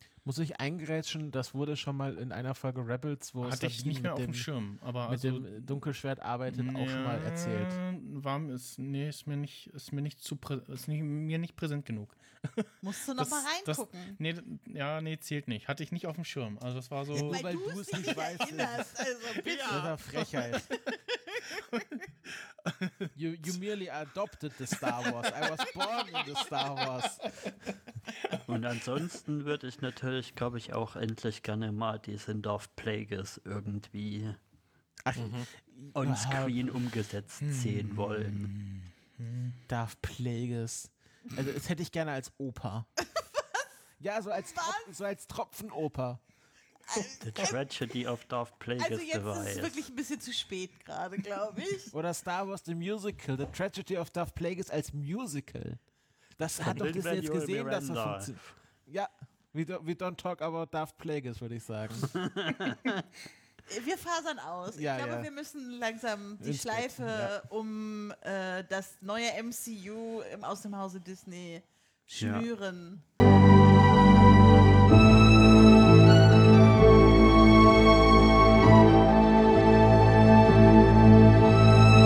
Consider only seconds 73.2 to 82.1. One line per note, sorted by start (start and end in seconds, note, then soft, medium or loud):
73.20 73.80 G1 medium
73.20 73.79 G2 medium
73.20 74.86 G2 medium
73.20 74.94 G2 medium
73.20 74.93 D3 soft
73.20 73.41 A3 medium
73.20 74.92 B3 soft
73.20 74.93 B3 soft
73.20 73.41 G4 medium
73.20 73.42 G4 soft
73.20 74.86 G4 soft
73.20 73.65 A4 soft
73.20 74.86 A4 medium
73.20 73.42 B4 medium
73.20 73.89 B4 soft
73.20 73.42 G5 medium
73.20 74.14 G5 soft
73.20 74.86 B5 medium
73.43 74.38 A3 medium
73.43 74.64 G4 soft
73.43 74.38 G4 medium
73.43 74.38 B4 medium
73.43 74.38 G5 medium
73.67 74.38 A4 soft
73.90 74.78 G1 medium
73.90 74.78 G2 medium
73.90 74.93 B4 medium
74.15 76.08 G5 medium
74.40 74.89 A3 medium
74.40 74.89 G4 medium
74.40 75.61 A4 soft
74.40 74.89 B4 medium
74.40 74.89 G5 soft
74.65 75.37 G4 soft
74.89 75.74 A1 medium
74.89 78.62 A2 medium
74.89 75.74 A2 medium
74.89 78.59 A2 medium
74.89 75.37 A3 medium
74.89 75.37 G4 medium
74.89 75.38 A4 soft
74.89 75.38 E5 medium
74.89 76.06 E6 loud
75.14 77.00 E4 soft
75.38 76.30 A3 medium
75.38 76.53 G4 soft
75.38 76.30 G4 medium
75.38 76.31 A4 medium
75.38 76.31 E5 medium
75.62 76.31 A4 soft
75.85 76.67 A1 medium
75.85 76.68 A2 medium
75.85 77.33 E3 soft
75.85 77.69 E5 soft
76.09 77.92 G5 soft
76.09 76.32 F#6 medium
76.31 77.22 A3 medium
76.31 77.22 G4 medium
76.31 77.46 A4 soft
76.31 77.23 A4 medium
76.31 77.23 E5 medium
76.31 76.55 E6 medium
76.55 77.22 G4 medium
76.55 76.78 D6 medium
76.77 77.59 A1 medium
76.77 77.59 A2 medium
76.77 80.47 E3 soft
76.77 78.59 A3 soft
76.77 78.60 G4 soft
76.77 78.60 A4 soft
76.77 78.62 C#6 loud
77.01 78.86 E4 soft
77.23 78.14 A3 medium
77.23 78.39 G4 soft
77.23 78.14 G4 medium
77.23 78.15 A4 medium
77.23 78.15 E5 medium
77.47 78.16 A4 soft
77.70 78.52 A1 medium
77.70 78.52 A2 medium
77.70 79.54 E5 soft
77.93 79.77 G5 medium
78.17 79.07 A3 medium
78.17 79.07 G4 medium
78.17 79.31 A4 medium
78.17 79.07 A4 medium
78.17 79.07 E5 medium
78.40 79.08 G4 soft
78.62 79.44 A1 medium
78.62 79.44 A2 medium
78.62 82.05 A2 medium
78.62 78.86 B5 medium
78.87 80.71 E4 soft
78.87 79.09 G5 medium
79.08 79.99 A3 medium
79.08 80.23 G4 soft
79.08 79.99 G4 medium
79.08 79.99 A4 medium
79.08 79.99 E5 medium
79.08 81.45 A5 medium
79.32 80.00 A4 medium
79.54 80.36 A1 medium
79.54 80.36 A2 medium
79.54 80.46 A3 medium
79.54 81.45 E5 medium
79.78 81.69 G5 medium
80.00 80.94 A3 medium
80.00 80.94 G4 medium
80.00 80.95 A4 medium
80.00 81.20 A4 soft
80.00 80.95 E5 medium
80.25 80.96 G4 medium
80.47 81.34 A1 medium
80.47 81.34 A2 medium
80.47 82.05 E3 medium
80.47 82.05 A3 medium
80.47 82.05 G4 medium
80.47 82.05 A4 medium
80.72 82.05 E4 medium
80.96 81.90 A3 medium
80.96 81.90 G4 medium
80.96 82.05 G4 soft
80.96 81.91 A4 medium
80.96 81.91 E5 medium
81.22 81.91 A4 medium
81.46 82.05 A1 medium
81.46 82.05 A2 medium
81.46 82.05 E5 medium
81.46 82.05 E6 loud
81.70 82.05 G5 medium
81.91 82.05 A3 medium
81.91 82.05 G4 medium
81.91 82.05 A4 medium
81.91 82.05 E5 medium